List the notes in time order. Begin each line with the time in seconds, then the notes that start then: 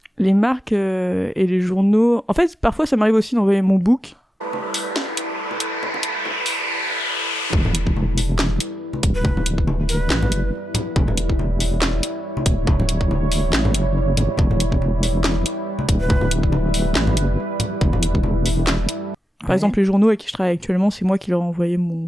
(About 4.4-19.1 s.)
Already playing: G3 E4 A4 B4, riser
4.53 high conga
4.74 open hi-hat
4.96 snare
5.17 closed hi-hat
5.51 high conga
5.60 closed hi-hat
5.83 high conga
5.94 low conga
6.03 closed hi-hat
6.25 high conga
6.46 open hi-hat
7.53 E1 G3 E4 B4, kick, high conga
7.65 low conga
7.75 closed hi-hat
7.87 kick
7.97 high conga
8.18 open hi-hat
8.39 snare, clap
8.60 closed hi-hat
8.93 high conga
9.03 D1, kick, closed hi-hat
9.15 B4
9.25 kick, high conga
9.37 low conga
9.46 closed hi-hat
9.58 kick
9.68 high conga
9.89 B4, open hi-hat
10.10 A1, snare, clap
10.23 low conga
10.32 F#1, closed hi-hat
10.74 closed hi-hat, low conga
10.96 E1 C#5, kick, high conga
11.08 low conga
11.17 closed hi-hat
11.29 kick
11.39 high conga
11.60 open hi-hat
11.82 snare, clap
12.03 closed hi-hat
12.37 high conga
12.46 D1, kick, closed hi-hat
12.67 kick, high conga
12.80 low conga
12.89 closed hi-hat
13.01 kick
13.11 high conga
13.32 open hi-hat
13.53 A1, snare, clap
13.65 low conga
13.74 F#1, closed hi-hat
14.17 G1, closed hi-hat, low conga
14.37 E1 B4, kick, high conga
14.51 low conga
14.60 closed hi-hat
14.72 kick
14.82 high conga
15.03 open hi-hat
15.24 snare, clap
15.46 closed hi-hat
15.79 high conga
15.89 D1, kick, closed hi-hat
16.00 B4
16.10 kick, high conga
16.21 low conga
16.31 closed hi-hat
16.43 kick
16.52 high conga
16.74 open hi-hat
16.95 A1, snare, clap
17.07 low conga
17.17 F#1, closed hi-hat
17.60 closed hi-hat, low conga
17.81 E1 A4, kick, high conga
17.93 low conga
18.03 closed hi-hat
18.15 kick
18.23 high conga
18.46 open hi-hat
18.67 snare, clap
18.89 closed hi-hat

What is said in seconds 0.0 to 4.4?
Les marques euh, et les journaux... En fait, parfois, ça m'arrive aussi d'envoyer mon book.